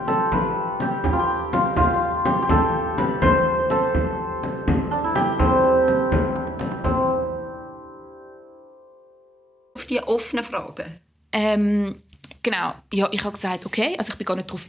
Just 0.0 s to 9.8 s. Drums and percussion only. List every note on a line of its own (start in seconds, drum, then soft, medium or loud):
0.08 frame drum medium
0.32 frame drum medium
0.80 frame drum medium
1.04 frame drum medium
1.04 tombak dum loud
1.53 tombak tek medium
1.53 frame drum medium
1.76 frame drum medium
1.76 tombak dum medium
2.26 tombak tek medium
2.26 frame drum medium
2.49 frame drum medium
2.49 tombak dum medium
2.98 tombak tek medium
2.98 frame drum medium
3.22 frame drum medium
3.22 tombak dum medium
3.70 tombak tek medium
3.70 frame drum medium
3.95 frame drum medium
3.95 tombak dum medium
4.43 tombak tek medium
4.43 frame drum medium
4.68 tombak dum medium
4.68 frame drum medium
5.15 tombak tek medium
5.15 frame drum medium
5.39 frame drum medium
5.39 tombak dum loud
5.64 tombak ka soft
5.88 tombak tek medium
5.88 frame drum medium
6.12 tombak dum medium
6.12 frame drum medium
6.24 tombak ka soft
6.36 tombak tek medium
6.47 tombak ka medium
6.59 tombak tek medium
6.59 frame drum medium
6.71 tombak ka medium
6.84 tombak dum medium
6.84 frame drum medium